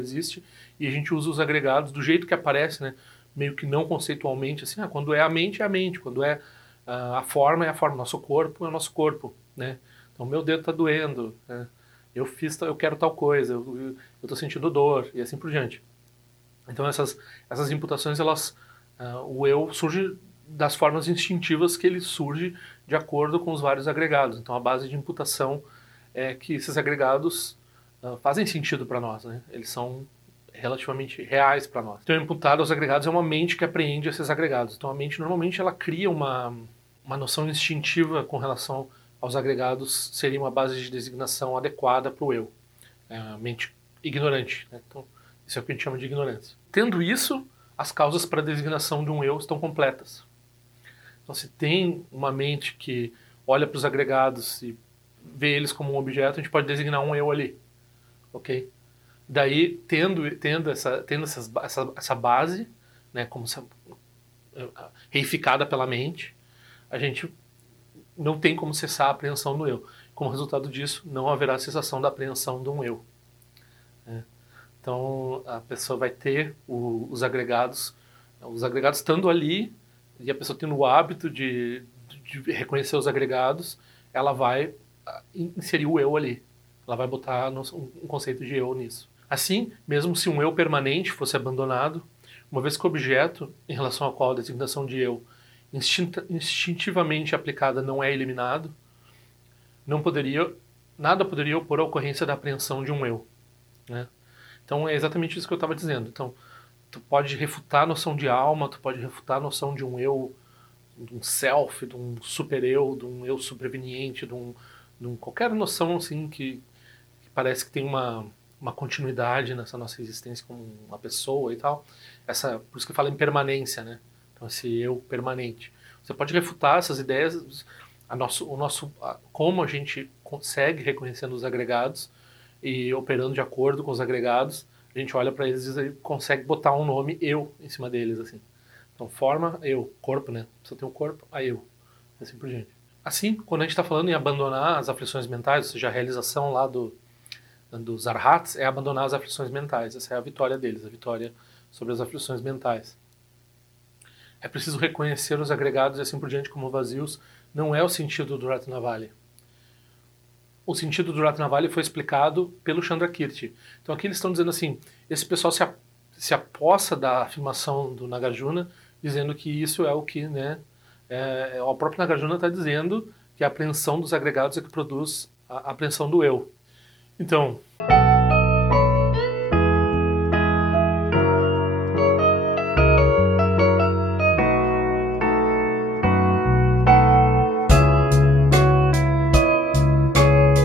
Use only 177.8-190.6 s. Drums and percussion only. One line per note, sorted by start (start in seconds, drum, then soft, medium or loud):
187.69 kick medium
187.69 closed hi-hat medium
188.11 closed hi-hat soft
188.52 cross-stick medium
188.52 closed hi-hat medium
188.94 closed hi-hat soft
189.33 kick medium
189.33 closed hi-hat medium
189.74 closed hi-hat soft
190.15 cross-stick medium
190.15 closed hi-hat medium
190.56 closed hi-hat medium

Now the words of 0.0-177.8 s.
existe e a gente usa os agregados do jeito que aparece, né, meio que não conceitualmente, assim, ah, quando é a mente é a mente, quando é uh, a forma é a forma, nosso corpo é o nosso corpo, né? Então, meu dedo está doendo, né? Eu fiz, eu quero tal coisa, eu estou sentindo dor e assim por diante. Então, essas, essas imputações, elas, uh, o eu surge das formas instintivas que ele surge de acordo com os vários agregados. Então, a base de imputação é que esses agregados uh, fazem sentido para nós, né? Eles são relativamente reais para nós. Então, imputado aos agregados é uma mente que apreende esses agregados. Então, a mente normalmente ela cria uma uma noção instintiva com relação aos agregados seria uma base de designação adequada para o eu, é mente ignorante. Né? Então, isso é o que a gente chama de ignorância. Tendo isso, as causas para a designação de um eu estão completas. Então, se tem uma mente que olha para os agregados e vê eles como um objeto, a gente pode designar um eu ali, ok? Daí, tendo, tendo, essa, tendo essas, essa, essa base, né, como se, uh, reificada pela mente, a gente não tem como cessar a apreensão do eu. Como resultado disso, não haverá cessação da apreensão de um eu. É. Então, a pessoa vai ter o, os agregados, os agregados estando ali, e a pessoa tendo o hábito de, de reconhecer os agregados, ela vai inserir o eu ali. Ela vai botar um conceito de eu nisso. Assim, mesmo se um eu permanente fosse abandonado, uma vez que o objeto em relação ao qual a designação de eu instintivamente aplicada não é eliminado, não poderia, nada poderia opor a ocorrência da apreensão de um eu. Né? Então é exatamente isso que eu estava dizendo. Então, tu pode refutar a noção de alma, tu pode refutar a noção de um eu, de um self, de um super eu, de um eu superveniente, de, um, de um qualquer noção assim que, que parece que tem uma uma continuidade nessa nossa existência como uma pessoa e tal. Essa, por isso que fala em permanência, né? Então esse eu permanente. Você pode refutar essas ideias, a nosso, o nosso, a, como a gente consegue reconhecendo os agregados e operando de acordo com os agregados, a gente olha para eles e consegue botar um nome eu em cima deles assim. Então forma eu, corpo, né? Você tem um corpo, a eu, assim por diante. Assim, quando a gente está falando em abandonar as aflições mentais, ou seja, a realização lá do dos arhats é abandonar as aflições mentais. Essa é a vitória deles, a vitória sobre as aflições mentais. É preciso reconhecer os agregados e assim por diante como vazios, não é o sentido do Ratnavali. O sentido do Ratnavali foi explicado pelo Chandrakirti. Então aqui eles estão dizendo assim, esse pessoal se, se apossa da afirmação do Nagarjuna, dizendo que isso é o que, né, é, o próprio Nagarjuna está dizendo que a apreensão dos agregados é que produz a apreensão do eu. Então,